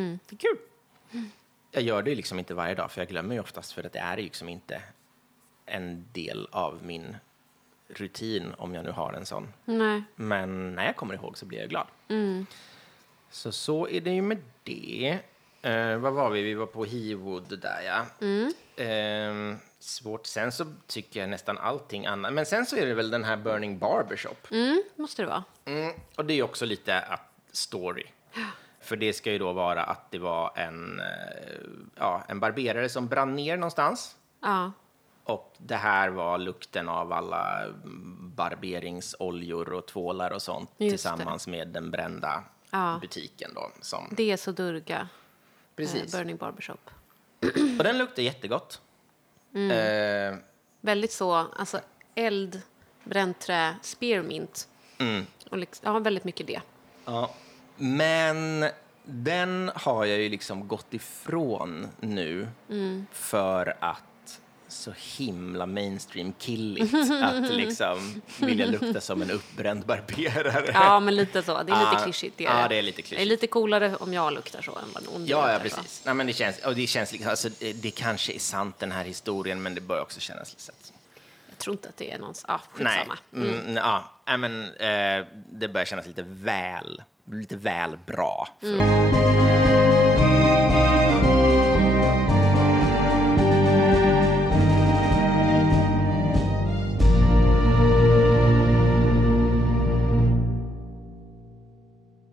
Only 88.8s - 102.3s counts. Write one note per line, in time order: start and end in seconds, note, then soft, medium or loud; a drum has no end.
88.80 89.07 G#1 medium
88.80 90.20 G#2 medium
88.80 89.11 D#3 medium
88.80 89.12 D#3 medium
88.80 88.95 G#3 medium
88.80 89.09 G#3 loud
88.80 89.11 C4 medium
88.80 90.87 C4 medium
88.80 89.09 D#4 loud
88.80 89.09 G#4 loud
88.80 89.09 D#5 medium
88.80 89.09 G#5 loud
88.80 89.09 C6 medium
88.84 89.11 C5 medium
88.84 89.13 D#5 medium
88.84 89.13 D#6 medium
88.84 snare medium
88.96 89.29 G#3 medium
89.11 89.59 G#1 medium
89.11 90.16 D#3 medium
89.11 89.82 D#3 medium
89.11 90.16 C4 medium
89.11 90.18 C4 loud
89.11 90.16 G#4 loud
89.11 89.37 C5 medium
89.11 90.16 C5 loud
89.11 89.39 D#5 medium
89.11 90.19 D#5 medium
89.11 89.37 C6 medium
89.11 90.16 C6 loud
89.11 90.16 C6 medium
89.11 concert bass drum medium
89.11 snare medium
89.25 snare medium
89.31 89.65 G#3 medium
89.37 89.65 D#5 medium
89.37 89.65 F5 medium
89.37 89.66 D#6 medium
89.37 snare medium
89.48 89.78 A#3 medium
89.64 90.12 G#1 loud
89.64 90.00 G#3 medium
89.64 89.92 C5 medium
89.64 89.91 D#5 medium
89.64 89.92 C6 medium
89.64 concert bass drum medium
89.64 snare medium
89.83 90.20 D#3 medium
89.89 90.18 D#5 medium
89.89 90.16 G#5 loud
89.89 90.18 D#6 medium
89.89 snare medium
90.01 90.20 G#3 medium
90.17 90.64 C2 loud
90.17 92.30 C3 medium
90.17 90.69 G3 medium
90.17 90.69 C4 medium
90.17 90.70 D#4 loud
90.17 90.69 C5 loud
90.17 90.43 C5 medium
90.17 90.69 D#5 loud
90.17 90.69 G5 loud
90.17 90.70 G5 medium
90.17 90.69 C6 medium
90.17 90.43 C6 medium
90.17 90.69 D#6 loud
90.17 concert bass drum medium
90.17 snare medium
90.36 90.69 G3 medium
90.43 90.71 D#5 medium
90.43 90.71 D#6 medium
90.43 snare medium
90.53 90.83 A3 medium
90.69 91.17 C2 loud
90.69 91.21 G3 medium
90.69 91.04 G3 medium
90.69 91.21 C4 medium
90.69 91.09 D#4 loud
90.69 91.09 C5 loud
90.69 90.97 C5 medium
90.69 91.09 D#5 loud
90.69 91.46 F5 loud
90.69 91.22 G5 medium
90.69 91.21 C6 medium
90.69 90.97 C6 medium
90.69 91.09 D#6 loud
90.69 concert bass drum medium
90.69 snare medium
90.96 91.23 D#5 medium
90.96 91.23 D#6 medium
90.96 snare medium
91.06 91.38 G3 medium
91.06 snare medium
91.10 91.15 D4 loud
91.10 91.23 A#4 loud
91.10 91.23 D5 loud
91.10 91.23 D6 loud
91.22 91.70 C2 medium
91.22 91.74 G3 medium
91.22 91.92 C4 medium
91.22 91.74 C4 loud
91.22 91.74 C4 medium
91.22 91.74 G4 loud
91.22 91.74 C5 loud
91.22 91.47 C5 medium
91.22 91.74 G5 medium
91.22 91.73 C6 medium
91.22 91.74 C6 loud
91.22 91.47 C6 medium
91.22 concert bass drum medium
91.22 snare medium
91.39 91.74 G3 medium
91.49 91.75 D#5 medium
91.49 91.75 D#6 medium
91.49 snare medium
91.57 91.87 A3 medium
91.62 snare medium
91.74 92.22 C2 medium
91.74 92.09 G3 medium
91.74 92.27 G3 medium
91.74 91.84 G3 medium
91.74 92.27 C4 medium
91.74 92.01 D#4 loud
91.74 92.02 G4 loud
91.74 92.01 C5 medium
91.74 92.27 D#5 medium
91.74 92.01 G5 medium
91.74 92.27 G5 medium
91.74 92.31 C6 medium
91.74 92.01 C6 medium
91.74 concert bass drum medium
91.93 92.30 C4 medium
92.01 92.10 C3 medium
92.01 92.09 A3 medium
92.01 92.28 C4 loud
92.01 92.27 C5 medium
92.01 92.28 D#5 medium
92.01 92.28 D#6 medium
92.01 snare medium
92.10 92.45 G3 medium
92.27 92.76 G1 medium
92.27 94.50 G2 medium
92.27 93.35 D3 loud
92.27 93.35 G3 medium
92.27 93.35 A#3 medium
92.27 93.35 A#3 loud
92.27 93.35 D4 loud
92.27 92.52 D5 medium
92.27 93.35 D5 loud
92.27 92.55 D5 medium
92.27 93.35 G5 medium
92.27 92.53 A#5 medium
92.27 93.37 A#5 medium
92.27 concert bass drum medium
92.27 snare medium
92.42 snare medium
92.46 92.80 G3 medium
92.54 92.81 C5 medium
92.54 92.82 G5 medium
92.54 92.82 D6 medium
92.54 snare medium
92.64 92.95 A3 medium
92.82 93.31 G1 medium
92.82 93.17 G3 medium
92.82 93.37 A#4 medium
92.82 93.10 D5 medium
92.82 93.10 A#5 medium
92.82 concert bass drum medium
92.82 snare medium
93.00 93.35 D3 medium
93.09 93.37 G5 medium
93.09 93.37 D6 medium
93.09 snare medium
93.18 93.54 G3 medium
93.37 93.87 G1 medium
93.37 94.11 D3 medium
93.37 94.51 G3 medium
93.37 94.49 G3 medium
93.37 94.49 A#3 medium
93.37 94.51 D4 loud
93.37 94.51 G4 loud
93.37 93.63 D5 medium
93.37 94.51 D5 medium
93.37 94.49 G5 medium
93.37 94.34 G5 medium
93.37 93.63 A#5 medium
93.37 94.49 A#5 medium
93.37 concert bass drum medium
93.37 snare medium
93.50 snare medium
93.55 93.92 G3 medium
93.65 93.93 G5 medium
93.65 93.93 D6 medium
93.65 snare medium
93.74 94.07 A3 medium
93.93 94.44 G1 medium
93.93 94.30 G3 medium
93.93 94.22 D5 medium
93.93 94.22 A#5 medium
93.93 concert bass drum medium
93.93 snare medium
94.12 94.53 D3 medium
94.21 94.51 G5 medium
94.21 94.51 D6 medium
94.21 snare medium
94.31 94.70 G3 medium
94.51 95.04 G1 medium
94.51 95.71 G2 medium
94.51 96.32 D#3 medium
94.51 96.64 G3 medium
94.51 96.64 A#3 medium
94.51 96.32 A#3 medium
94.51 96.31 D#4 loud
94.51 96.35 D#5 medium
94.51 94.79 D#5 medium
94.51 96.64 D#5 medium
94.51 96.64 G5 medium
94.51 96.64 A#5 medium
94.51 94.79 A#5 medium
94.51 concert bass drum medium
94.51 snare medium
94.71 95.10 G3 medium
94.80 95.09 G5 medium
94.80 95.11 D#6 medium
94.91 95.25 A3 medium
95.11 95.65 G1 medium
95.11 95.51 G3 medium
95.11 95.19 G5 medium
95.11 concert bass drum medium
95.11 snare medium
95.32 95.92 D#3 medium
95.40 95.71 F5 medium
95.52 96.35 G3 medium
95.70 96.28 G1 medium
95.70 97.04 G2 medium
95.70 96.02 D#5 medium
95.70 concert bass drum medium
95.70 snare medium
95.93 96.56 D#3 medium
96.02 96.34 D5 medium
96.15 96.51 F3 medium
96.35 96.93 G1 medium
96.35 96.78 G3 medium
96.35 96.68 D#5 medium
96.35 concert bass drum medium
96.35 snare medium
96.58 97.04 D#3 medium
96.67 97.00 F5 medium
96.79 97.04 G3 medium
97.00 100.22 A#1 medium
97.00 100.91 A#2 medium
97.00 97.07 A#2 medium
97.00 100.21 F3 medium
97.00 100.22 A#3 medium
97.00 100.21 D4 medium
97.00 100.23 D4 medium
97.00 100.22 A#4 medium
97.00 100.23 A#4 loud
97.00 100.22 D5 medium
97.00 100.22 A#5 medium
97.00 concert bass drum loud
97.00 snare medium
97.00 crash medium
97.07 97.14 A#2 medium
97.07 100.90 F3 medium
97.14 97.20 A#2 medium
97.14 100.36 A#3 medium
97.20 97.26 A#2 medium
97.20 100.43 D4 medium
97.26 97.33 A#2 loud
97.26 100.50 A#4 medium
97.33 97.39 A#2 medium
97.33 100.57 D5 medium
97.39 97.45 A#2 medium
97.46 97.52 A#2 medium
97.52 97.58 A#2 medium
97.58 97.65 A#2 medium
97.65 97.71 A#2 medium
97.71 97.77 A#2 medium
97.77 97.83 A#2 medium
97.83 97.90 A#2 medium
97.91 97.97 A#2 loud
97.97 98.04 A#2 medium
98.04 98.10 A#2 medium
98.10 98.16 A#2 medium
98.16 98.23 A#2 medium
98.23 98.29 A#2 medium
98.29 98.35 A#2 medium
98.35 98.41 A#2 medium
98.41 98.47 A#2 medium
98.47 98.54 A#2 medium
98.54 98.60 A#2 medium
98.60 98.66 A#2 medium
98.66 98.72 A#2 medium
98.72 98.78 A#2 medium
98.78 98.85 A#2 medium
98.85 98.91 A#2 medium
98.92 98.98 A#2 loud
98.98 99.04 A#2 medium
99.04 99.10 A#2 loud
99.10 99.16 A#2 medium
99.16 99.22 A#2 loud
99.23 99.28 A#2 medium
99.28 99.35 A#2 medium
99.35 99.41 A#2 medium
99.41 99.47 A#2 loud
99.47 99.54 A#2 medium
99.54 99.60 A#2 medium
99.60 99.67 A#2 medium
99.67 99.73 A#2 medium
99.73 99.79 A#2 medium
99.80 99.86 A#2 medium
99.86 99.92 A#2 medium
99.92 99.99 A#2 medium
99.99 100.05 A#2 medium
100.05 100.11 A#2 medium
100.11 100.18 A#2 medium
100.18 100.24 A#2 medium